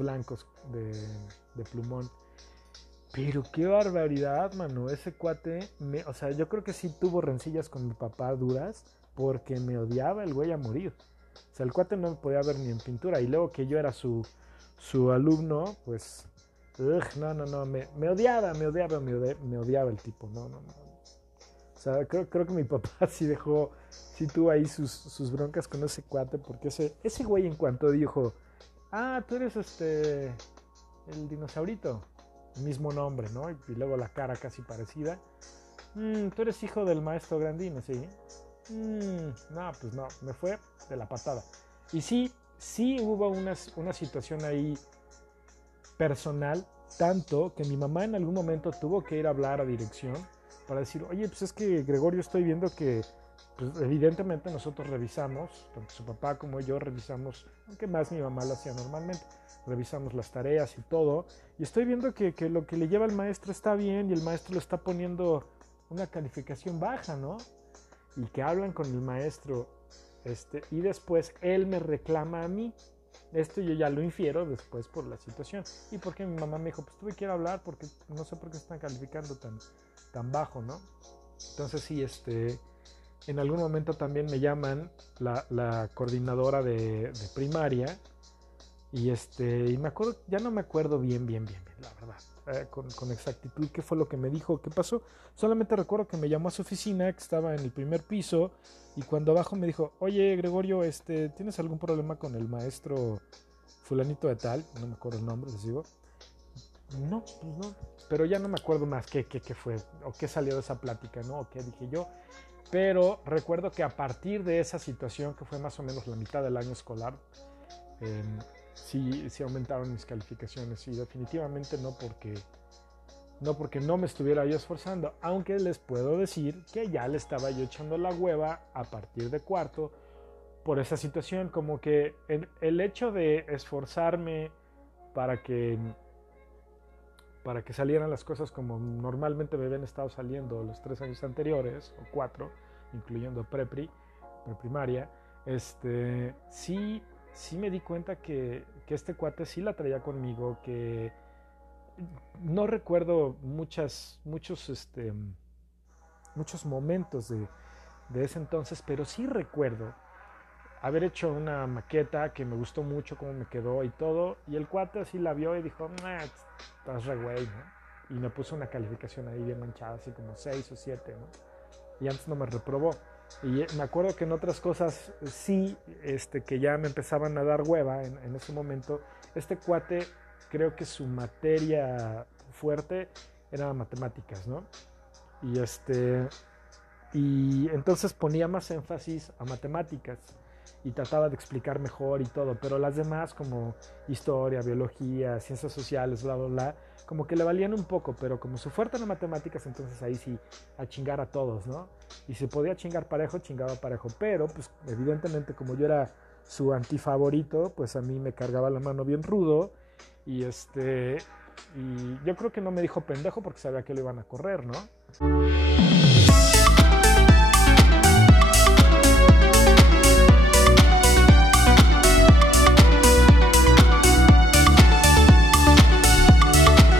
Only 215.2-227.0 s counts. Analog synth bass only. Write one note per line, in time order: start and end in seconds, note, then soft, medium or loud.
215.20 215.79 D2 medium
216.54 216.64 A1 medium
216.67 216.76 A1 medium
217.03 217.14 A1 medium
217.17 217.26 A1 medium
217.53 217.64 A1 medium
217.67 217.76 A1 medium
218.04 218.14 E2 medium
218.17 218.26 A2 medium
218.54 218.64 A1 medium
218.67 218.76 A1 medium
219.03 219.14 A1 medium
219.17 219.26 A1 medium
219.53 219.64 A1 loud
219.67 219.76 A1 medium
220.03 220.14 A1 medium
220.17 220.26 A1 medium
220.53 220.64 B1 loud
220.67 220.76 B1 medium
221.03 221.14 B1 medium
221.17 221.26 B1 medium
221.53 221.64 B1 medium
221.67 221.76 B1 medium
222.03 222.14 F#1 medium
222.17 222.26 F#1 medium
222.53 222.64 B1 medium
222.67 222.76 B1 medium
223.03 223.14 B1 loud
223.17 223.26 B1 medium
223.53 223.64 B1 loud
223.67 223.76 B1 medium
224.03 224.14 B1 medium
224.17 224.26 B1 medium
224.54 224.64 D2 loud
224.67 224.76 D2 medium
225.04 225.14 D2 medium
225.17 225.26 D2 medium
225.54 225.64 D2 medium
225.67 225.76 D2 medium
226.04 226.14 A1 medium
226.17 226.26 D1 medium
226.54 226.64 D2 medium
226.67 226.76 D2 medium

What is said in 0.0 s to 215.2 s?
blancos de, de plumón. Pero qué barbaridad, mano. Ese cuate, me, o sea, yo creo que sí tuvo rencillas con mi papá duras porque me odiaba el güey a morir. O sea, el cuate no me podía ver ni en pintura. Y luego que yo era su, su alumno, pues, no, no, no, me, odiaba, me odiaba, me odiaba, el tipo, no, no, no. O sea, creo, creo que mi papá sí dejó, sí tuvo ahí sus, sus broncas con ese cuate, porque ese, ese güey en cuanto dijo, ah, tú eres este, el dinosaurito, mismo nombre, ¿no? Y, luego la cara casi parecida. Mm, tú eres hijo del maestro Grandino, ¿sí? Mm, no, pues no, me fue de la patada. Y sí, sí hubo una, una situación ahí personal, tanto que mi mamá en algún momento tuvo que ir a hablar a dirección para decir, oye, pues es que Gregorio estoy viendo que pues, evidentemente nosotros revisamos, tanto su papá como yo revisamos, aunque más mi mamá lo hacía normalmente, revisamos las tareas y todo, y estoy viendo que, que lo que le lleva el maestro está bien y el maestro le está poniendo una calificación baja, ¿no? Y que hablan con el maestro este, y después él me reclama a mí. Esto yo ya lo infiero después por la situación. Y porque mi mamá me dijo, pues tuve que ir hablar porque no sé por qué están calificando tan, tan bajo, ¿no? Entonces sí, este, en algún momento también me llaman la, coordinadora de, de, primaria. Y este, y me acuerdo, ya no me acuerdo bien, bien, bien, la verdad. Eh, con, con, exactitud qué fue lo que me dijo, qué pasó. Solamente recuerdo que me llamó a su oficina, que estaba en el primer piso, y cuando abajo me dijo, oye Gregorio, este, ¿tienes algún problema con el maestro fulanito de tal? No me acuerdo el nombre, les digo. No, pues no. Pero ya no me acuerdo más qué, qué, qué fue, o qué salió de esa plática, ¿no? O qué dije yo. Pero recuerdo que a partir de esa situación, que fue más o menos la mitad del año escolar, eh, sí, sí aumentaron mis calificaciones y definitivamente no porque no porque no me estuviera yo esforzando, aunque les puedo decir que ya le estaba yo echando la hueva a partir de cuarto por esa situación, como que el, hecho de esforzarme para que para que salieran las cosas como normalmente me habían estado saliendo los tres años anteriores, o cuatro, incluyendo prepri, preprimaria, este, sí sí me di cuenta que, este cuate sí la traía conmigo, que no recuerdo muchas, muchos, este, muchos momentos de, ese entonces, pero sí recuerdo haber hecho una maqueta que me gustó mucho cómo me quedó y todo, y el cuate así la vio y dijo, estás re güey, Y me puso una calificación ahí bien manchada, así como 6 o 7, ¿no? Y antes no me reprobó. Y me acuerdo que en otras cosas sí, este, que ya me empezaban a dar hueva en, ese momento, este cuate creo que su materia fuerte era matemáticas, ¿no? Y este, y entonces ponía más énfasis a matemáticas y trataba de explicar mejor y todo, pero las demás como historia, biología, ciencias sociales, bla, bla, bla, como que le valían un poco, pero como su fuerte en matemáticas, entonces ahí sí, a chingar a todos, ¿no? Y si podía chingar parejo, chingaba parejo, pero pues evidentemente como yo era su antifavorito, pues a mí me cargaba la mano bien rudo y este, y yo creo que no me dijo pendejo porque sabía que lo iban a correr, ¿no?